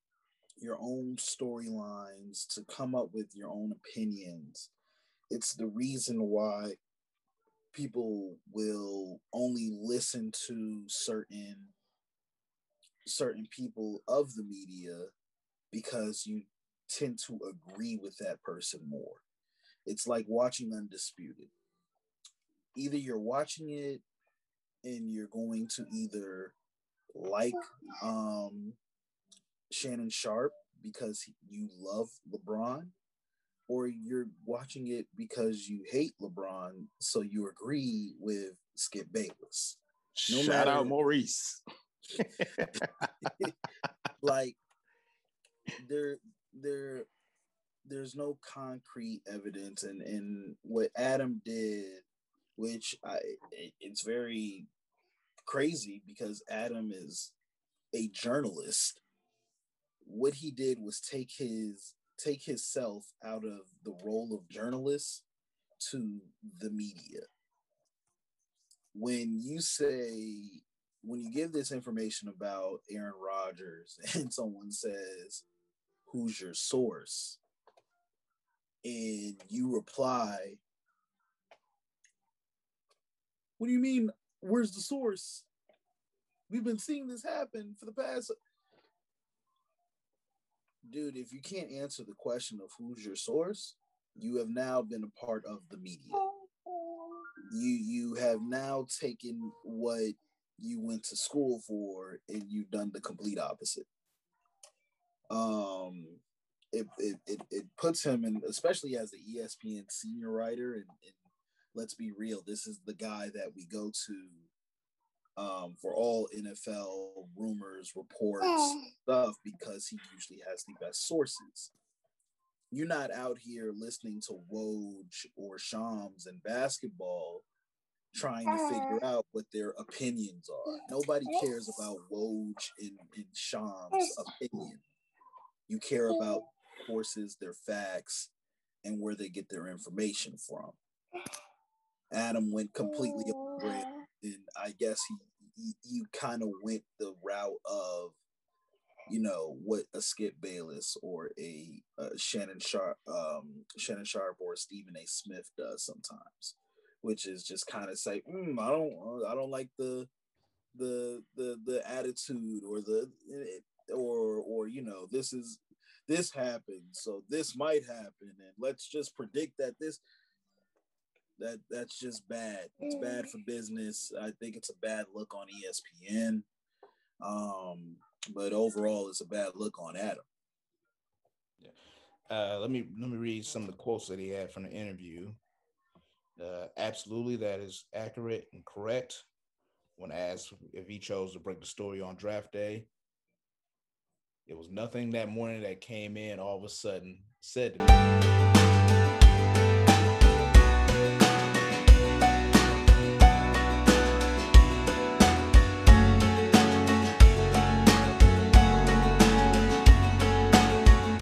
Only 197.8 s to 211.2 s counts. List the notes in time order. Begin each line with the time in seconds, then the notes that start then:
Already playing: A3 B3 G4 A4
197.88 G2 G3 B3 D4 A4 G5, kick, ride
198.21 G3 B3 D4 G4 A4, ride
198.38 B3 D4 A4
198.55 G3 B3 D4 A4, snare, clap, ride
198.72 snare
198.88 G3 B3 D4 A4, ride
199.04 B3 D4 A4
199.21 G2 G4, kick, ride
199.38 B3 D4 A4
199.54 G3 B3 D4 A4, ride
199.88 G3 B3 D4 A4 G5, snare, clap, ride
200.04 B3 D4 A4
200.21 C#2 G3 B3 D4 G4 A4, kick, ride
200.38 B3 D4 A4
200.54 B1 B2 F#3 B3 D4 F#4, kick, ride
200.88 B2 F#3 B3 D4 F#4 B4, ride
201.04 B3 D4 F#4
201.21 B2 F#3 B3 D4 F#4 F#5, snare, clap, ride
201.38 snare
201.54 F#3 B3 D4 F#4, snare, ride
201.70 B3 D4 F#4, snare
201.87 B1 B4, kick, ride
202.03 B3 D4 F#4
202.20 F#3 B3 D4 F#4 F#5, ride
202.53 B2 F#3 B3 D4 F#4, snare, clap, ride
202.69 B3 D4 F#4
202.86 B2 F#3 B3 D4 F#4 B4, kick, ride
203.03 B3 D4 F#4
203.20 B1 B2 F#3 B3 D4 E4 F#4 F#5, kick, ride
203.53 F#3 B3 D4 F#4, ride
203.70 B3 D4 F#4
203.86 B2 F#3 B3 D4 F#4 B4, snare, clap, ride
204.04 snare
204.20 F#3 B3 D4 F#4, ride
204.37 B3 D4 F#4, snare
204.54 B1 F#4, kick, ride
204.70 B3 D4 F#4
204.86 D2 F#3 B3 D4 F#4 B4, ride
205.20 E2 B2 F#3 B3 D4 F#4 F#5, snare, clap, ride
205.36 B3 D4 F#4
205.53 F#2 F#3 B3 D4 F#4, kick, ride
205.86 F#1 F#2 C#3 F#3 A3 C#4 F#4 F#5, kick, ride
206.20 F#2 F#3 A3 C#4 F#4 A4, ride
206.36 F#3 A3 C#4 F#4
206.52 F#2 C#3 F#3 A3 C#4 F#4 F#5, snare, clap, ride
206.70 snare
206.86 F#3 A3 C#4 F#4, ride
207.02 F#3 A3 C#4 F#4, snare
207.20 F#1 A4, kick, ride
207.36 F#3 A3 C#4 F#4
207.52 F#3 A3 C#4 F#4 F#5, ride
207.86 F#2 C#3 F#3 A3 C#4 F#4, snare, clap, ride
208.03 F#3 A3 C#4 F#4
208.20 F#2 F#3 A3 C#4 F#4 A4, kick, ride
208.36 F#3 A3 C#4 F#4
208.53 F#1 F#2 C#3 F#3 A3 B3 C#4 F#4 F#5, kick, ride
208.86 F#3 A3 C#4 F#4, ride
209.02 F#3 A3 C#4 F#4
209.19 F#2 C#3 F#3 A3 C#4 F#4 A4, snare, clap, ride
209.37 snare
209.53 F#3 A3 C#4 F#4, ride
209.69 F#3 A3 C#4 F#4, snare
209.86 F#1 F#4, kick, ride
210.02 F#3 A3 C#4 F#4
210.19 F#3 A3 C#4 F#4 A4, ride
210.52 F#2 C#3 F#3 A3 C#4 F#4 F#5, snare, clap, ride
210.69 F#3 A3 C#4 F#4
210.85 F#2 F#3 A3 C#4 F#4, kick, ride
211.03 F#3 A3 C#4 F#4